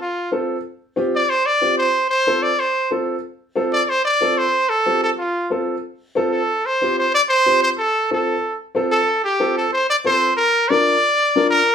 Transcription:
0.02 F4
0.32 C4 F4 A4
0.96 C4 F4 G4
1.16 D5
1.30 C5
1.46 D5
1.62 C4 F4 G4
1.78 C5
2.10 C5
2.27 C4 F4 A4
2.43 D5
2.59 C5
2.91 C4 F4 A4
3.56 C4 F4 A4
3.73 D5
3.86 D5
3.90 C5
4.05 D5
4.21 C4 F4 A4
4.38 C5
4.69 A4
4.86 C4 F4 G4
5.04 A4
5.19 F4
5.50 C4 F4 A4
6.15 C4 F4 A4
6.32 A4
6.66 C5
6.82 C4 F4 G4
6.99 C5
7.14 D5
7.29 C5
7.46 C4 F4 G4
7.63 C5
7.78 A4
8.11 C4 F4 A4
8.75 C4 F4 A4
8.92 A4
9.24 G4
9.40 C4 F4 A4
9.58 A4
9.73 C5
9.90 D5
10.05 C4 F4 A4 C5
10.37 A#4
10.69 D4 F4 A#4 D5
11.36 D4 F4 A#4
11.51 A#4

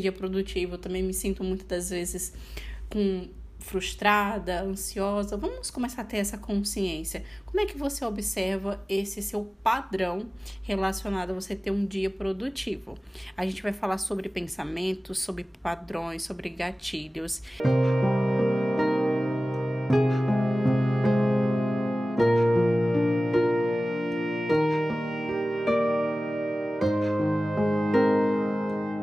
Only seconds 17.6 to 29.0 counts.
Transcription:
Already playing: A#4 D5
17.63 C3 D#3 C4 C5
18.02 G3
18.39 A#3
18.77 D#4 A#4
19.90 C3 F3 G#4
20.28 G#3
20.65 C3
21.04 G#3 C5
22.18 A#2 D4 A#4
22.56 F3
22.94 D4
23.33 F4 A#4
24.49 D#3 G3 D#4 A#4
24.90 A#3
25.29 G4
25.67 A#3 D5
26.80 G#2 G#3 C5
27.19 D#3
27.57 G#3
27.94 C4 A#4

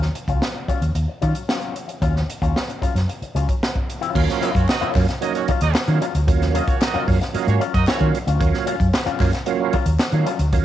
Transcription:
0.02 muted clean electric guitar stroke, snare
0.15 muted clean electric guitar stroke, closed hi-hat
0.28 C#2 F#3 C#4 F4, kick, closed hi-hat
0.42 snare
0.56 muted clean electric guitar stroke
0.68 F#3 C#4 F4, muted fingered electric bass stroke, kick, closed hi-hat
0.81 D#2, muted clean electric guitar stroke, closed hi-hat
0.95 D#2, muted clean electric guitar stroke, closed hi-hat
1.08 muted clean electric guitar stroke
1.22 D#3 F#3 C#4 F4, kick, closed hi-hat
1.35 muted clean electric guitar stroke, closed hi-hat
1.49 F#3 C#4 F4, snare
1.61 closed hi-hat
1.75 muted clean electric guitar stroke, closed hi-hat
1.88 muted clean electric guitar stroke, closed hi-hat
2.02 D#2 F#3 C#4 F4, kick, closed hi-hat
2.16 muted clean electric guitar stroke, snare
2.29 muted clean electric guitar stroke, closed hi-hat
2.42 D#2 F#3 C#4 F4, kick, closed hi-hat
2.56 snare
2.69 muted clean electric guitar stroke, closed hi-hat
2.82 F#3 C#4 F4, muted fingered electric bass stroke, kick, closed hi-hat
2.95 F#2, muted clean electric guitar stroke, snare, closed hi-hat
3.08 muted clean electric guitar stroke, closed hi-hat
3.22 muted fingered electric bass stroke, muted clean electric guitar stroke, closed hi-hat
3.35 C#2 F#3 C#4 F4, closed hi-hat
3.49 muted clean electric guitar stroke, kick, closed hi-hat
3.63 muted clean electric guitar stroke, snare
3.75 muted clean electric guitar stroke, kick
3.90 closed hi-hat
4.01 F#3 C#4 F4, closed hi-hat
4.14 D#2 F#3 A#3 C#4 F4, kick, crash
4.29 snare, closed hi-hat
4.41 F#3 A#3 C#4 D#4 F4 F#4 D#5, closed hi-hat
4.55 F#2 A#3 C#4 F#4 C#5, kick, closed hi-hat
4.68 A#3 D#4 F#4 D#5, muted clean electric guitar stroke, snare, clap
4.81 F#3 C#4 F4, muted fingered electric bass stroke, closed hi-hat
4.94 F#2 F#3 A#3 C#4 F4, muted clean electric guitar stroke, kick, clap, open hi-hat
5.09 muted clean electric guitar stroke, snare, closed hi-hat
5.21 F#3 A#3 C#4 D#4 F#4 D#5, muted clean electric guitar stroke, closed hi-hat
5.35 A#3 C#4 F#4 C#5, muted clean electric guitar stroke, closed hi-hat
5.48 F#3 C#4 F4, muted fingered electric bass stroke, kick, closed hi-hat
5.61 D#2 A#3 D#4 F#4 D#5, muted clean electric guitar stroke, closed hi-hat
5.75 snare, clap
5.87 D#3 F#3 A#3 C#4 F4, muted clean electric guitar stroke, closed hi-hat
6.01 F#3 C#4 F4, closed hi-hat
6.15 D2, muted clean electric guitar stroke, closed hi-hat
6.27 D#2 F#3 A#3 C#4 F4, kick, closed hi-hat
6.42 snare, closed hi-hat
6.54 F#3 A#3 C#4 D#4 F4 F#4 D#5, closed hi-hat
6.68 A#3 C#4 F#4 C#5, kick, closed hi-hat
6.81 A#3 D#4 F#4 D#5, muted clean electric guitar stroke, snare, clap
6.94 F#3 C#4 F4, muted fingered electric bass stroke, closed hi-hat
7.07 F#2 F#3 A#3 C#4 F4, muted clean electric guitar stroke, kick, open hi-hat
7.21 muted clean electric guitar stroke, snare, closed hi-hat
7.33 F#3 A#3 C#4 D#4 F4 F#4 D#5, muted clean electric guitar stroke, muted fingered electric bass stroke, closed hi-hat
7.47 G#2 A#3 C#4 F#4 C#5, muted clean electric guitar stroke, closed hi-hat
7.60 F#3 C#4 F4, closed hi-hat
7.73 F#2 A#3 D#4 F#4 D#5, muted clean electric guitar stroke, kick, closed hi-hat
7.87 F#3 A#3 C#4 F4 F#4 C#5, snare, clap
8.00 D#3 F#3 A#3 C#4 F4, kick, closed hi-hat
8.14 muted clean electric guitar stroke, closed hi-hat
8.27 D2 F#3 C#4 F4, closed hi-hat
8.39 D#2 F#3 A#3 C#4 F4, kick, closed hi-hat
8.54 snare, closed hi-hat
8.66 F#3 C#4 F4, closed hi-hat
8.80 F#2, kick, closed hi-hat
8.92 muted clean electric guitar stroke, snare, clap
9.06 F#3 C#4 F4, muted fingered electric bass stroke, closed hi-hat
9.19 F#2 F#3 A#3 C#4 F4, muted clean electric guitar stroke, kick, clap, open hi-hat
9.33 muted clean electric guitar stroke, snare, closed hi-hat
9.46 F#3 A#3 C#4 F4, muted clean electric guitar stroke, closed hi-hat
9.60 muted clean electric guitar stroke
9.73 F#3 C#4 F4, muted fingered electric bass stroke, kick, closed hi-hat
9.86 D#2, muted clean electric guitar stroke, closed hi-hat
9.99 snare, clap
10.12 D#3 F#3 A#3 C#4 F4, muted clean electric guitar stroke, closed hi-hat
10.26 F#3 C#4 F4, closed hi-hat
10.39 D2, muted clean electric guitar stroke, closed hi-hat
10.52 D#2 F#3 A#3 C#4 F4, kick, closed hi-hat

